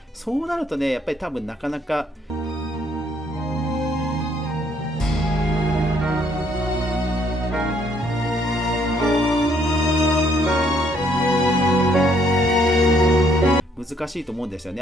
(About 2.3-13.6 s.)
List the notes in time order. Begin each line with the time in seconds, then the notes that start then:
Already playing: D#2 A#3 D#4 G4 G5 A#5
2.36 D#3
2.46 D#3 D#6
2.55 D#3
2.64 D#3
2.73 D#3 A#5
2.82 D#3
3.00 D#3
3.05 G5
3.09 D#3
3.17 D#3
3.26 D#3
3.33 D#3 C4 C5 D#5 G#5 C6
3.42 D#3
3.51 D#3
3.60 D#3 G5
3.69 D#3
3.77 D#3
3.86 D#3
3.91 D#3 A#5
4.02 D#3
4.12 D#3
4.19 D#3 D#6
4.28 D#3
4.37 D#3
4.45 D#3 A#3 A#4 G5 A#5
4.53 D#3
4.62 D#3
4.69 D#3 G5
4.78 D#3
4.85 D#3
4.94 D#3 G#3
4.98 D#2 D#3 D#4 F#4 G#4 F5 G#5, concert bass drum, crash
6.01 D#3 F#3 D#4 F#4 A#4 D#5 F#5
6.51 B1 B2 D#4 F4
7.02 D#4
7.52 D#3 G#3 C#4 D#4 G#4 A#4 F5 G#5
8.01 A#1 A#2 A#3 D4 F4 A#4 F5 A#5
9.00 G#3 D4 A#4 D5 A#5 D6
9.47 D#2 D#4 D#5 A#5 D#6
10.46 F#3 C#4 D#4 A#4 C#5 A#5 C#6
10.95 F#1 F#2 B3 C#4 F#4 B4 G#5 B5
11.93 F#3 A#3 C#4 A#4 C#5 F#5 A#5
12.44 D#2 F#3 F#4
13.42 F#3 B3 C#4 B4 C#5 G#5 B5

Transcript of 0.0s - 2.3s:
そうなるとね、やっぱり多分なかなか